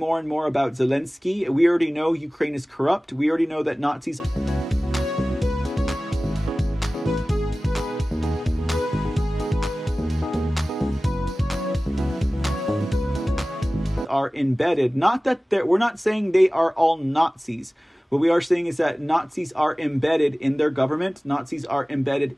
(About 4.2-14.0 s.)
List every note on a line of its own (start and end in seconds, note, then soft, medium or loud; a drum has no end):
4.20 7.26 C#3 medium
4.20 5.40 F#3 medium
4.20 7.26 B3 medium
4.20 5.40 E4 medium
4.20 5.40 F#4 medium
4.24 kick medium
4.24 closed hi-hat medium
4.24 tambourine medium
4.36 4.60 C#2 loud
4.36 tambourine soft
4.47 4.67 B3 loud
4.47 4.67 C#4 medium
4.47 4.67 E4 medium
4.47 4.67 F#4 medium
4.47 4.67 C#5 loud
4.47 closed hi-hat medium
4.47 tambourine soft
4.60 tambourine soft
4.71 5.03 C#2 medium
4.71 kick loud
4.71 closed hi-hat medium
4.71 tambourine soft
4.83 5.08 B3 medium
4.83 5.08 C#4 medium
4.83 5.08 E4 medium
4.83 5.08 F#4 medium
4.83 5.08 C#5 medium
4.95 5.28 C#5 medium
4.95 clap loud
4.95 closed hi-hat loud
4.95 tambourine medium
5.06 tambourine soft
5.18 5.34 C2 loud
5.18 open hi-hat medium
5.30 5.42 B3 medium
5.30 5.42 C#4 medium
5.30 5.42 E4 medium
5.30 5.42 F#4 medium
5.30 5.42 C#5 medium
5.42 5.66 C#2 loud
5.42 7.28 E3 medium
5.42 7.28 G#3 medium
5.42 7.28 E4 medium
5.42 5.61 B4 loud
5.42 kick loud
5.42 closed hi-hat loud
5.42 tambourine medium
5.65 5.90 B3 medium
5.65 5.90 C#4 medium
5.65 5.90 E4 medium
5.65 5.90 G#4 medium
5.65 5.90 C#5 loud
5.65 closed hi-hat medium
5.65 tambourine medium
5.77 5.93 C#2 loud
5.77 6.10 C#5 medium
5.77 kick medium
5.77 closed hi-hat medium
5.77 tambourine soft
5.89 clap loud
5.89 closed hi-hat loud
5.89 tambourine medium
6.12 6.31 B3 medium
6.12 6.31 C#4 medium
6.12 6.31 E4 medium
6.12 6.31 G#4 medium
6.12 6.31 C#5 medium
6.12 kick medium
6.12 closed hi-hat medium
6.12 tambourine medium
6.24 6.48 G#1 loud
6.24 tambourine soft
6.36 closed hi-hat medium
6.36 tambourine soft
6.47 6.72 B3 medium
6.47 6.72 C#4 medium
6.47 6.72 E4 medium
6.47 6.72 G#4 medium
6.47 6.72 C#5 loud
6.59 6.91 G#1 medium
6.59 kick loud
6.59 closed hi-hat medium
6.59 tambourine soft
6.82 clap loud
6.82 closed hi-hat loud
6.82 tambourine medium
6.94 7.13 B3 medium
6.94 7.13 C#4 medium
6.94 7.13 E4 medium
6.94 7.13 G#4 medium
6.94 7.13 C#5 medium
6.94 tambourine soft
7.06 7.22 A1 loud
7.06 7.15 B4 medium
7.06 open hi-hat medium
7.17 closed hi-hat medium
7.17 tambourine soft
7.29 7.53 G#1 loud
7.29 11.00 B2 medium
7.29 11.01 D#3 medium
7.29 11.00 G#3 medium
7.29 7.54 B3 medium
7.29 11.01 D#4 medium
7.29 7.54 D#4 medium
7.29 11.00 G#4 medium
7.29 7.48 G#4 loud
7.29 7.54 G#4 medium
7.29 kick loud
7.29 closed hi-hat loud
7.29 tambourine medium
7.52 closed hi-hat medium
7.52 tambourine medium
7.64 7.80 G#1 loud
7.64 7.98 B4 medium
7.64 kick medium
7.64 closed hi-hat medium
7.64 tambourine soft
7.76 8.01 B3 medium
7.76 8.01 D#4 medium
7.76 8.01 G#4 medium
7.76 clap loud
7.76 closed hi-hat loud
7.76 tambourine medium
8.00 kick medium
8.00 closed hi-hat medium
8.00 tambourine medium
8.11 8.35 D#2 loud
8.11 tambourine soft
8.23 8.42 B3 loud
8.23 8.42 D#4 medium
8.23 8.42 G#4 loud
8.23 closed hi-hat medium
8.23 tambourine soft
8.35 tambourine soft
8.46 8.78 D#2 medium
8.46 kick loud
8.46 closed hi-hat medium
8.46 tambourine soft
8.58 8.83 B3 medium
8.58 8.83 D#4 medium
8.58 8.83 G#4 medium
8.70 9.03 B4 loud
8.70 clap loud
8.70 closed hi-hat loud
8.70 tambourine medium
8.82 tambourine soft
8.93 9.09 G#1 loud
8.93 open hi-hat medium
9.05 9.24 B3 medium
9.05 9.24 D#4 medium
9.05 9.24 G#4 medium
9.16 9.41 G#1 loud
9.16 9.36 G#4 loud
9.16 kick loud
9.16 closed hi-hat loud
9.16 tambourine medium
9.40 9.65 B3 medium
9.40 9.65 D#4 medium
9.40 9.65 G#4 loud
9.40 closed hi-hat medium
9.40 tambourine medium
9.52 9.68 G#1 loud
9.52 9.85 B4 medium
9.52 kick loud
9.52 closed hi-hat medium
9.63 clap loud
9.63 closed hi-hat loud
9.63 tambourine medium
9.87 10.06 B3 medium
9.87 10.06 D#4 medium
9.87 10.06 G#4 medium
9.87 kick medium
9.87 closed hi-hat medium
9.87 tambourine medium
9.98 10.23 D#2 loud
9.98 tambourine soft
10.10 closed hi-hat medium
10.10 tambourine soft
10.22 10.47 B3 loud
10.22 10.47 D#4 medium
10.22 10.47 G#4 loud
10.33 10.66 D#2 medium
10.33 closed hi-hat medium
10.33 tambourine soft
10.57 clap loud
10.57 closed hi-hat loud
10.57 tambourine medium
10.69 10.88 B3 loud
10.69 10.88 D#4 loud
10.69 10.88 G#4 loud
10.69 tambourine soft
10.81 10.97 C#2 loud
10.81 open hi-hat medium
10.92 tambourine soft
11.04 11.28 F#1 loud
11.04 14.05 C#3 medium
11.04 12.90 E3 medium
11.04 12.90 F#3 medium
11.04 11.29 F#3 medium
11.04 14.05 B3 medium
11.04 11.29 B3 medium
11.04 11.29 C#4 medium
11.04 14.05 E4 medium
11.04 11.29 E4 medium
11.04 11.23 B4 loud
11.04 11.30 B4 medium
11.04 kick loud
11.04 closed hi-hat medium
11.04 tambourine medium
11.27 closed hi-hat medium
11.27 tambourine medium
11.39 11.55 F#1 loud
11.39 11.73 C#5 medium
11.39 kick loud
11.39 closed hi-hat medium
11.39 tambourine soft
11.51 11.76 F#3 medium
11.51 11.76 B3 medium
11.51 11.76 C#4 medium
11.51 11.76 E4 medium
11.51 11.76 B4 medium
11.51 clap loud
11.51 closed hi-hat loud
11.51 tambourine medium
11.75 kick medium
11.75 closed hi-hat medium
11.75 tambourine medium
11.86 12.10 C#2 loud
11.98 12.17 F#3 loud
11.98 12.17 B3 medium
11.98 12.17 C#4 medium
11.98 12.17 E4 medium
11.98 12.17 B4 loud
11.98 closed hi-hat medium
11.98 tambourine soft
12.10 tambourine soft
12.21 12.53 C#2 loud
12.21 kick loud
12.21 closed hi-hat medium
12.21 tambourine soft
12.33 12.58 F#3 medium
12.33 12.58 B3 medium
12.33 12.58 C#4 medium
12.33 12.58 E4 medium
12.33 12.58 B4 medium
12.45 12.78 C#5 medium
12.45 clap loud
12.45 closed hi-hat loud
12.45 tambourine medium
12.57 tambourine soft
12.68 12.84 G#2 loud
12.68 open hi-hat medium
12.80 12.92 F#3 medium
12.80 12.92 B3 medium
12.80 12.92 C#4 medium
12.80 12.92 E4 medium
12.80 12.92 B4 medium
12.80 tambourine soft
12.92 13.16 C#2 loud
12.92 14.05 E3 medium
12.92 14.05 G#3 medium
12.92 13.11 B4 loud
12.92 kick loud
12.92 closed hi-hat medium
12.92 tambourine medium
13.15 13.40 G#3 medium
13.15 13.40 B3 medium
13.15 13.40 C#4 medium
13.15 13.40 E4 medium
13.15 13.40 B4 loud
13.15 closed hi-hat medium
13.15 tambourine medium
13.27 13.43 C#2 loud
13.27 13.60 C#5 medium
13.27 kick loud
13.27 closed hi-hat medium
13.39 clap loud
13.39 closed hi-hat loud
13.39 tambourine medium
13.62 13.81 G#3 medium
13.62 13.81 B3 medium
13.62 13.81 C#4 medium
13.62 13.81 E4 medium
13.62 13.81 B4 medium
13.62 kick medium
13.62 closed hi-hat medium
13.62 tambourine medium
13.74 13.98 G#1 loud
13.86 closed hi-hat medium
13.86 tambourine soft
13.97 14.05 G#3 loud
13.97 14.05 B3 medium
13.97 14.05 C#4 medium
13.97 14.05 E4 medium
13.97 14.05 B4 loud
13.97 tambourine soft